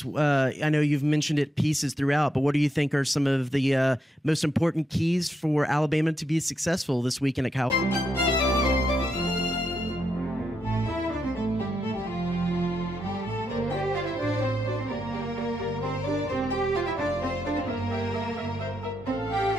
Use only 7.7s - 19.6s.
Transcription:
7.70 C2 E3 E4 C6
7.82 G3 G4
7.92 E3 E4 G5 G6
8.05 G3 G4
8.16 E3 E4 F5 F6
8.28 G3 G4 E5 E6
8.40 C4 E4 D5 D6
8.52 A#3 G4
8.64 C4 E4 C5 C6
8.76 A#3 G4
8.88 C4 E4 D5 D6
9.00 A#3 G4 E5 E6
9.13 F1 F2 C4 F4 F5 F6
9.27 A3 A4
9.39 C4 F4
9.51 A3 A4
9.64 C4 F4
9.76 A3 A4
9.88 F2 C4 F4
10.00 A3 A4
10.13 C3 C4 F4
10.26 A3 A4
10.39 A#2 C4 F4
10.52 A2 A3 A4
10.62 A1 A3 A4
10.87 E2 E4 E5
11.11 D2 D4 D5
11.23 C2 C4 C5
11.35 A1 A3 E4 A4
11.59 G1 G3 G4
11.83 A1 A3 A4
11.95 G1 G3 G4
12.07 F1 F3 F4
12.31 G4
12.55 A4
13.02 G1 G3 G4
13.26 A1 A3 A4
13.48 G1 A#3 G4 A#4 C5 D5
13.72 G4 D5 G5
13.95 F4 G4 D5 F5
14.06 E4 E5
14.18 A1 D4 F#4 C5 D5
14.42 C4 F#4 C5
14.66 D4 F#4 C5 D5
14.77 C4 C5
14.89 G1 A#3 G4 A#4 D5
15.13 G4 D5
15.36 G4 A#4 D5
15.58 G1 G4 D5
15.81 C4 G4 C5 D5
16.04 D4 G4 D5
16.27 E1 C4 G4 C5
16.50 G4 C5 G5
16.75 F4 G4 C5 F5
16.86 E4 E5
16.97 F1 D4 F4 A4 C5 D5
17.21 C4 A4 C5
17.45 D4 A4 C5 D5
17.56 C4 C5
17.66 G1 A#3 A#4 E5
17.90 G4 A#4 E5
18.14 A4 A#4 E5
18.36 G1 A#4 E5
18.59 A#4 C5 E5
18.83 A#4 E5
19.06 A1 C4 A4 C5 F5
19.31 G4 G5
19.54 F4 F5

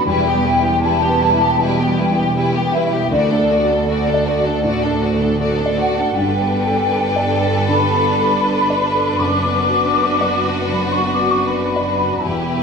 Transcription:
0.06 E1 E2 G3 E4 B4 G5
0.26 B3 G4
0.34 G3
0.45 G3 E4 B4
0.59 E4
0.64 B3 G4
0.83 G3 E4 G4 B4 A5
1.02 B3 G4
1.09 B4
1.22 G3 E4 B4
1.34 E4
1.41 B3 G4
1.59 B2 G3 E4 B4 G5
1.79 B3 G4
1.85 G3
1.98 G3 E4 B4
2.11 E4
2.17 B3 G4
2.36 G3 E4 G4 B4
2.55 B3 G4
2.61 B4
2.73 G3 E4 B4 E5
2.87 E4
2.92 B3 G4
3.11 D2 A3 F#4 D5
3.30 D4 A4
3.39 A3
3.50 A3 F#4 D5
3.63 F#4
3.69 D4 A4
3.88 A3 F#4 A4 D5
4.07 D4 A4
4.14 D5
4.26 A3 F#4 D5
4.39 F#4
4.45 D4 A4
4.64 A2 A3 F#4 D5
4.83 D4 A4
4.91 A3
5.01 A3 F#4 D5
5.16 F#4
5.21 D4 A4
5.39 A3 F#4 A4 D5
5.58 D4 A4
5.66 D5
5.77 A3 F#4 D5 F#5
5.91 F#4
5.97 D4 A4
6.15 G1 G2 D4 A4 B4 G5
6.42 B3
6.66 A4
6.91 B4
7.16 D5
7.44 A4
7.67 D3 B5
7.94 B3
8.20 A4
8.46 B4
8.70 D5
8.95 A4
9.19 F#1 F#2 F#4 D6
9.45 B3
9.70 F#4
9.96 B4
10.21 D5
10.47 F#4
10.72 F#3 B5
10.93 C#6
10.99 B3
11.10 D6
11.24 F#4
11.29 C#6
11.47 B4 B5
11.76 D5
12.01 F#4
12.24 E1 E2 E4 G4 B4 G5
12.51 B3

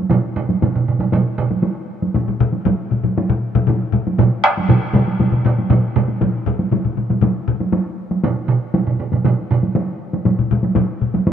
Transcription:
0.11 taiko mid, taiko high
0.36 taiko mid
0.49 taiko high
0.62 taiko mid, taiko high
0.76 taiko mid
0.88 taiko mid
1.00 taiko mid, taiko high
1.12 taiko mid, taiko high
1.38 taiko mid
1.51 taiko high
1.63 taiko high
2.02 taiko high
2.14 taiko low-mid, taiko high
2.28 taiko low-mid
2.40 taiko low-mid
2.53 taiko high
2.65 taiko low-mid, taiko high
2.91 taiko low-mid
3.04 taiko low-mid, taiko high
3.18 taiko high
3.30 taiko low-mid
3.55 taiko low-mid, taiko high
3.67 taiko low-mid, taiko high
3.92 taiko low-mid
4.07 taiko high
4.19 taiko low-mid, taiko mid, taiko high
4.44 taiko rim
4.57 taiko high
4.68 taiko low-mid, taiko mid, taiko high
4.94 taiko low-mid, taiko mid, taiko high
5.08 taiko high
5.19 taiko low-mid, taiko mid, taiko high
5.32 taiko low-mid, taiko mid
5.45 taiko low-mid, taiko mid
5.59 taiko high
5.70 taiko low-mid, taiko mid, taiko high
5.96 taiko low-mid, taiko mid
6.08 taiko high
6.21 taiko low-mid, taiko high
6.46 taiko low-mid
6.59 taiko high
6.72 taiko low-mid, taiko high
6.85 taiko low-mid
6.97 taiko low-mid
7.10 taiko low-mid, taiko high
7.21 taiko low-mid, taiko high
7.48 taiko low-mid
7.60 taiko high
7.72 taiko high
8.11 taiko high
8.24 taiko mid, taiko high
8.49 taiko mid
8.74 taiko mid, taiko high
8.87 taiko mid
9.00 taiko mid
9.12 taiko mid, taiko high
9.25 taiko mid, taiko high
9.51 taiko mid
9.63 taiko high
9.75 taiko high
10.13 taiko high
10.25 taiko low-mid, taiko high
10.39 taiko low-mid
10.51 taiko low-mid
10.63 taiko high
10.75 taiko low-mid, taiko high
11.01 taiko low-mid
11.14 taiko low-mid, taiko high
11.27 taiko high

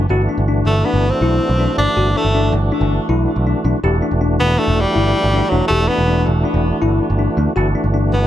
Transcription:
0.09 G1 E3 A3 D4 F#4
0.29 D4
0.37 G1
0.48 D4
0.65 G1 A3
0.85 B3 D4
0.93 G1
1.10 C4
1.21 B1 E4
1.49 B1
1.60 D4
1.78 G1 D4
1.97 G1 F#4
2.16 A3 D4
2.24 G1
2.34 D4
2.52 G1
2.72 D4
2.81 G1
3.09 B1 E4
3.36 B1
3.47 D4
3.64 B1 D4
3.83 E1 E3 A3 D4 F#4 G4
4.02 D4
4.11 E1
4.21 D4
4.39 E1 B3
4.58 A3 D4
4.67 E1
4.80 G3
4.95 G1 E4
5.24 G1
5.33 D4
5.49 E1 F#3 D4
5.68 E1 A3 G4
5.87 B3 D4
5.98 E1
6.08 D4
6.27 E1
6.45 D4
6.54 E1
6.82 G1 E4
7.10 G1
7.19 D4
7.37 D2 D4
7.56 G1 E3 A3 D4 F#4
7.75 D4
7.84 G1
7.94 D4
8.12 G1 B3

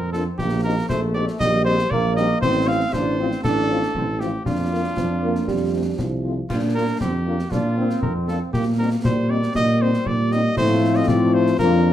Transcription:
Already playing: F2 C4 A#4
0.13 A#3 D4 F4 A4, snare
0.38 A#1 A#3 G4, concert bass drum, snare
0.64 G3 C4 D#4 A#4
0.89 A#1 A3 C5, concert bass drum, snare
1.14 G3 C4 D#4 D5
1.28 snare
1.40 A#1 G3 D#5, concert bass drum, snare
1.65 G3 C4 D#4 C5
1.79 snare
1.90 A#1 A#3 D5, concert bass drum
2.16 G3 C4 D#4 D#5, snare
2.42 A1 C4 C5, concert bass drum, snare, crash
2.68 F3 C4 F4 F5
2.93 A1 D4 C5, concert bass drum, snare
3.19 F3 C4 F4
3.32 snare
3.43 A1 D4 A4, concert bass drum, snare
3.70 F3 C4 F4
3.83 snare
3.95 A1 C4, concert bass drum
4.20 F3 C4 F4 G4, snare
4.45 F2 D4 F4, concert bass drum, snare
4.71 A#3 D4 F4
4.96 F2 F3, concert bass drum, snare
5.23 A#3 D4 F4
5.35 snare
5.47 F2 G3, concert bass drum, snare
5.73 A3 C4 F4
5.98 C2 F3, concert bass drum, snare
6.24 A3 C4 F4
6.49 A#2 D4 F4, concert bass drum, snare, crash
6.75 A#3 D4 F4 A#4
7.00 F2 C4 G4, concert bass drum, snare
7.26 A#3 D4 F4
7.39 snare
7.51 A#2 D4 F4, concert bass drum, snare
7.77 A#3 C4 D4 F4
7.90 snare
8.02 F2 A#4, concert bass drum
8.28 A#3 D4 F4 A4, snare
8.53 A#2 A#3 G4, concert bass drum, snare
8.79 G3 C4 D#4 A#4
9.04 A#2 G3 C5, concert bass drum, snare
9.29 G3 C4 D#4 D5
9.43 snare
9.54 A#2 D#5, concert bass drum, snare
9.80 G3 C4 D#4 C5
9.94 snare
10.05 A#2 D5, concert bass drum
10.31 G3 C4 D#4 D#5, snare
10.56 A2 F3 A3 C4 F4 C5, concert bass drum, snare, crash
10.96 D#5
11.08 A2 D5, concert bass drum, snare
11.34 C5
11.47 snare
11.58 F2 F3 A#3 D4 F4 A#4, concert bass drum, snare

